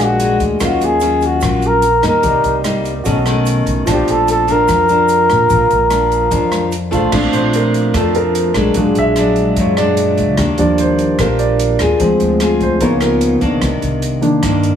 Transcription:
Already playing: A#1 A#2 G#3 D4 F#4 G#4 D5 F5
0.04 F#4
0.20 G#3 D4 F#4, closed hi-hat
0.40 D2, kick, closed hi-hat
0.60 D#2 D#3 F#3 C#4 F4 A#4 C#5, kick, cross-stick, closed hi-hat, shaker
0.65 F#4 F5
0.80 D#2, closed hi-hat, shaker
0.85 G#4
1.00 F#3 C#4 F4, closed hi-hat, shaker
1.21 closed hi-hat, shaker
1.26 F#4
1.41 A#1 A#2 F#3 C#4 F4, kick, cross-stick, closed hi-hat, shaker
1.62 closed hi-hat, shaker
1.67 A#4
1.82 closed hi-hat, shaker
2.02 D#2 G3 A#3 D#4, cross-stick, closed hi-hat, shaker
2.07 A#4
2.23 C2 C3 G4 A#4 D5, kick, closed hi-hat, shaker
2.29 D#5
2.44 C2, closed hi-hat, shaker
2.64 G3 A#3 D#4, cross-stick, closed hi-hat, shaker
2.85 closed hi-hat, shaker
3.04 B1 B2 D#3 A3 C#4 F#4 A4, kick, closed hi-hat, shaker
3.08 C#5 D#5
3.26 D#3 A3 C#4, cross-stick, closed hi-hat, shaker
3.46 closed hi-hat, shaker
3.66 B1, closed hi-hat, shaker
3.85 A#1 A#2 F3 A3 D4 F4 A5, kick, cross-stick, closed hi-hat, shaker
3.89 G4 C5 D5
4.07 A#1 A4, closed hi-hat, shaker
4.28 A4, closed hi-hat, shaker
4.48 F3 D4 A#4, closed hi-hat, shaker
4.68 F2, kick, cross-stick, closed hi-hat, shaker
4.88 F3 D4, closed hi-hat, shaker
5.08 closed hi-hat, shaker
5.30 A#1, cross-stick, closed hi-hat, shaker
5.50 A#1 A#2, kick, closed hi-hat, shaker
5.70 A#1, closed hi-hat, shaker
5.90 F3 D4, cross-stick, closed hi-hat, shaker
6.12 closed hi-hat, shaker
6.31 F2 F3 D4, kick, closed hi-hat, shaker
6.52 cross-stick, closed hi-hat, shaker
6.72 closed hi-hat, shaker
6.91 A#1 F3 A3 D4 F4 A4 C5 F5, kick, closed hi-hat, shaker
7.12 A#1 A#2 A3 C4 D4, kick, cross-stick, crash
7.32 A#1 C5, closed hi-hat
7.53 A#4, closed hi-hat
7.74 closed hi-hat
7.94 F2 F3 A3 D4 A4, kick, cross-stick, closed hi-hat
8.15 A#4, closed hi-hat
8.35 closed hi-hat
8.54 A#1 F#3 G#3 D4, cross-stick, closed hi-hat
8.74 A#1 A#2 F#3 G#3 D4, kick, closed hi-hat
8.95 A#1 E5, closed hi-hat
9.16 F#3 G#3 D4, cross-stick, closed hi-hat
9.20 D5
9.36 closed hi-hat
9.56 F#2 A#2 C#5, kick, closed hi-hat
9.77 F#3 G#3 D4 D5, cross-stick, closed hi-hat
9.97 closed hi-hat
10.18 C#2, closed hi-hat
10.37 D#2 D#3 A#3 D4 G4, kick, cross-stick, closed hi-hat
10.58 D#2 F3 G3 D4 D5, closed hi-hat
10.78 C5, closed hi-hat
10.99 closed hi-hat
11.18 A#1 A#2 A#3 D4 G4 A#4, kick, cross-stick, closed hi-hat
11.39 D5, closed hi-hat
11.59 closed hi-hat
11.79 D#2 C4 F4 G#4, cross-stick, closed hi-hat
11.99 D2 D3 F3 G#3 C4, kick, closed hi-hat
12.20 D2, closed hi-hat
12.40 C4 F4 G#4, cross-stick, closed hi-hat
12.61 C5, kick, closed hi-hat
12.81 C#2 C#3 F3 A#3 B3 D#4 F4 A#4 C#5, kick, closed hi-hat
13.00 B3 F4 A#4, cross-stick, closed hi-hat
13.21 closed hi-hat
13.41 C#2 D#3 A#3 D4, kick, closed hi-hat
13.61 C2 C3, kick, cross-stick, closed hi-hat
13.82 C2, closed hi-hat
14.02 closed hi-hat
14.21 D#3 A#3 D4, closed hi-hat
14.42 G2 D#3 A#3 D4, kick, cross-stick, closed hi-hat
14.63 closed hi-hat

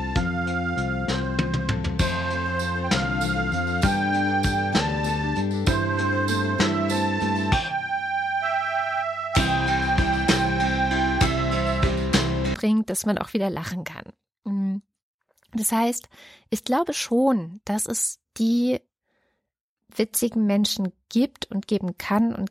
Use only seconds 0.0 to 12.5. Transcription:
Already playing: C2 F3 C4 F4 A4 A5
0.15 F2 F3 F5, kick, closed hi-hat
0.46 C4, closed hi-hat
0.77 C2 F4, closed hi-hat
1.07 C2 C4 C5, snare
1.39 F4, high tom
1.54 mid tom
1.69 A4, mid tom
1.84 floor tom
1.99 F2 F3 A3 C4 F4 A4 C5, kick, crash, tambourine
2.30 A3 C4 F4 A4, closed hi-hat
2.46 C4 F4 A4
2.59 A4, closed hi-hat, tambourine
2.75 C4 F4 A4
2.84 G5
2.91 C2 D3 F3 A3 C4 F4 A4 F5, snare, closed hi-hat
3.21 E3 A3 C4 F4 A4, closed hi-hat, tambourine
3.36 C4 F4 A4
3.52 F2 F3, closed hi-hat, tambourine
3.67 C4 F4 A4, tambourine
3.81 G2 G3 B3 D4 G4 A4 G5, kick, closed hi-hat, tambourine
3.85 D4 A4
4.12 B3 D4 G4 A4, closed hi-hat
4.27 D4 G4 A4
4.43 A4, kick, closed hi-hat, tambourine
4.58 D4 G4 A4
4.72 D2 G3 B3 D4 G4 A4 A5, snare, closed hi-hat
5.03 B3 D4 G4 A4, closed hi-hat, tambourine
5.19 D4 G4 A4
5.36 G2 D4, closed hi-hat, tambourine
5.51 D4 G4 A4, tambourine
5.66 G1 G2 G3 A3 C4 E4 G4 A4 C5, kick, closed hi-hat, tambourine
5.97 A3 C4 E4 A4, closed hi-hat
6.12 C4 E4 A4
6.28 A3 A4, closed hi-hat, tambourine
6.43 C4 E4 A4
6.58 G2 G3 A3 C4 E4 A4 E5, snare, closed hi-hat
6.88 A3 C4 E4 A4 A5, closed hi-hat, tambourine
7.04 C4 E4 A4
7.20 G2 A3 E4, closed hi-hat, tambourine
7.35 C4 E4 A4, tambourine
7.51 G5, kick, crash
8.42 E5
9.35 C2 C3 E3 G3 C4 E4 C5 G5, kick, clap, crash, tambourine
9.66 G3 C4 E4 C5, ride, tambourine
9.82 tambourine
9.97 G3 C4 E4 C5, kick, ride, tambourine
10.13 clap, tambourine
10.28 C2 C3 E3 G3 C4 E4 C5 G5, snare, clap, ride, tambourine
10.60 G3 C4 E4 C5, clap, ride
10.91 G3 C4 E4 C5, ride
11.21 C2 C3 E3 G3 C4 E4 C5 E5, kick, clap, ride, tambourine
11.51 G3 C4 E4 C5, ride, tambourine
11.66 tambourine
11.82 G3 C4 E4 G4 C5, kick, ride, tambourine
11.97 clap, tambourine
12.13 C2 C3 E3 G3 C4 E4 C5, snare, clap, ride, tambourine
12.44 G3 C4 E4 C5, clap, ride

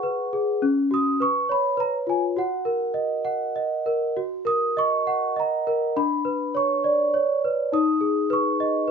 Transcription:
Already playing: G#4 F#5 C#6
0.03 B4
0.33 G#4
0.62 C#4
0.91 F#4 D#6
1.20 B4 C#6
1.49 C#5 B5
1.77 B4 A#5
2.07 F4 G#5
2.37 F#4 F#5
2.65 A#4
2.94 D#5
3.25 F#5
3.56 D#5
3.86 A#4
4.17 F#4
4.45 A#4 D#6
4.77 D#5 C#6
5.07 F#5
5.36 D#5 A#5
5.67 A#4
5.96 D4 B5
6.25 B4
6.55 C#5 C#6
6.84 D5
7.14 C#5
7.44 B4
7.72 D#4 D#6
8.01 G#4
8.30 B4 C#6
8.60 D#5

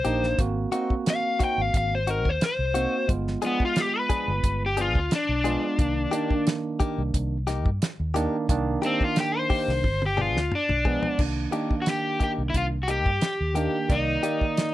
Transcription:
Already playing: C5
0.05 A#1 A#3 D4 D#4 G4, closed hi-hat
0.23 snare
0.38 G#1 A#3 C4 F#4, kick, closed hi-hat
0.72 A#3 C4 D#4 F#4, closed hi-hat
0.90 kick
1.06 F5, snare, closed hi-hat
1.39 C4 D#4 F#4, kick, closed hi-hat
1.44 G5
1.58 G#1 F5
1.74 G#1 F5, kick, closed hi-hat
1.95 C5
2.07 C4 D#4 F#4 A#4, closed hi-hat
2.25 D#2 C5, kick
2.41 snare, closed hi-hat
2.45 C5
2.59 C2
2.74 A#3 C4 D#4 F#4, closed hi-hat
3.08 G1 G#3 B3 F4, kick, closed hi-hat
3.28 snare
3.42 F3 G#3 B3 D4 F4 G#4, closed hi-hat
3.46 B3
3.60 kick
3.65 F4
3.76 snare, closed hi-hat
3.80 G4
3.99 B4
4.09 F3 B3 D4 G#4, kick, closed hi-hat
4.28 G1
4.44 G1, kick, closed hi-hat
4.66 G4
4.77 F3 B3 D4 G#4, closed hi-hat
4.81 F4
4.95 D2, kick
5.11 D4, snare, closed hi-hat
5.29 B1
5.44 F3 G#3 B3 D4 F4 G#4, closed hi-hat
5.78 C2 D#3 A#3 D4, kick, closed hi-hat
6.11 D#3 A#3 D4 D#4 G4, closed hi-hat
6.31 kick
6.47 snare, closed hi-hat
6.80 A#3 D#4 G4, kick, closed hi-hat
6.98 C2
7.14 C2, kick, closed hi-hat
7.47 A#3 D#4 G4, snare, closed hi-hat
7.66 G2, kick
7.82 snare, closed hi-hat
8.00 D#2
8.14 D#3 A#3 D4 D#4 G4, closed hi-hat
8.49 C2 D#3 A#3 D4, kick, closed hi-hat
8.82 D#3 A#3 D4 D#4 G4, closed hi-hat
8.86 C4
9.01 F4, kick
9.16 snare, closed hi-hat
9.20 G4
9.38 C5
9.50 A#3 D#4 G4, kick, open hi-hat
9.68 C2, snare
9.84 G1, kick, high tom
10.02 high tom
10.06 G4
10.17 F3 B3 D4 G#4, mid tom
10.21 F4
10.36 D2, snare
10.52 D4, mid tom
10.69 B1, mid tom
10.85 F3 G#3 B3 D4 G#4, kick
11.03 floor tom
11.18 C2 D#3 A#3 D4, kick, crash
11.51 D#3 A#3 D4 D#4 G4, closed hi-hat
11.71 kick
11.82 F#4
11.86 G4, snare, closed hi-hat
12.20 A#3 D#4 G4, kick, closed hi-hat
12.38 C2
12.50 E4
12.54 C2 F4, kick, closed hi-hat
12.83 F#4
12.88 A#3 D#4 G4, closed hi-hat
13.06 G2, kick
13.21 snare, closed hi-hat
13.41 D#2
13.54 D#3 A#3 D4 D#4 G4, closed hi-hat
13.88 C2 D#3 A#3 D#4 D5, kick, closed hi-hat
14.22 D#3 A#3 D#4 G4 D5, closed hi-hat
14.41 kick
14.57 snare, closed hi-hat

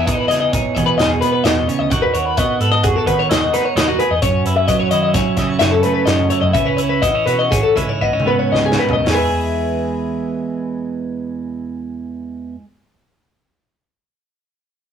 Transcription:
Already playing: E2 G#4
0.06 E3 D#4 D#5, kick, closed hi-hat
0.17 B4
0.28 C#3 G#4 D#5, snare, closed hi-hat
0.40 D#5
0.52 B1 D#4 C#5, kick, closed hi-hat
0.75 B2 E3 G#4 D#5, kick, closed hi-hat
0.86 B4
0.98 E2 D#4 D#5, snare, closed hi-hat
1.09 G#4
1.21 B3 B4, closed hi-hat
1.32 B4
1.43 E2 B2 D#5, snare, closed hi-hat
1.68 C#3 C#5, closed hi-hat
1.79 D2 D#5
1.90 D#2 D#3 F#4 F#5, kick, closed hi-hat
2.02 B4
2.14 D#2 F#4 C#5, closed hi-hat
2.25 B4
2.37 B3 F#4 D#5, kick, closed hi-hat
2.60 G#2 A4 B4, closed hi-hat
2.72 D#5
2.83 F#2 F#4 G#4, kick, closed hi-hat
2.96 A4
3.06 D#3 F#4 B4, kick, closed hi-hat
3.19 C#5
3.29 D#2 E4 D#5, snare, closed hi-hat
3.40 F#4
3.53 D#4 B4, snare, closed hi-hat
3.65 C#5
3.75 D#2 D#3 E4 D#5, snare, closed hi-hat
3.88 F#4
3.99 G#4 B4, closed hi-hat
4.10 E2 D#5
4.22 F#2 C#4 C#5, kick, closed hi-hat
4.45 F#2 E4 B4, closed hi-hat
4.57 E5
4.68 F#3 B3 D#5, kick, closed hi-hat
4.79 C#4 C#5
4.91 D#3 E4 D#5, closed hi-hat
5.03 D#5
5.14 C#2 C#4 C#5, kick, snare, closed hi-hat
5.37 C#3 F#3 E4 D#5, kick, snare, closed hi-hat
5.48 C#5
5.59 F#2 C#4 E5, snare, closed hi-hat
5.71 A4
5.83 A3 B4, closed hi-hat
5.94 B4
6.06 F#2 C#4 D#5, snare, closed hi-hat
6.30 E4 C#5, closed hi-hat
6.41 F#2 D#5
6.53 C#2 C#3 B3 E5, kick, closed hi-hat
6.65 C#4 B4
6.77 C#2 E4 C#5, closed hi-hat
6.89 B4
7.02 E3 B3 D#5, kick, closed hi-hat
7.15 C#4
7.26 B2 F#4 B4, closed hi-hat
7.39 D#5
7.51 G#1 C#4 G#4, kick, closed hi-hat
7.63 A4
7.76 G#2 C#3 E4 B4, kick, closed hi-hat
7.89 C#5
8.01 C#2 B3 D#5, kick
8.13 C#4
8.20 high tom
8.26 B3 B4
8.39 C#5
8.52 C#2 C#3 D#5, snare
8.66 G#4
8.72 snare
8.79 D#3 B4
8.89 floor tom
8.93 C#2 D#5
9.05 E2, snare, open hi-hat
9.09 E3 G#4
9.14 G#3 B4
9.18 E5
9.24 G#4

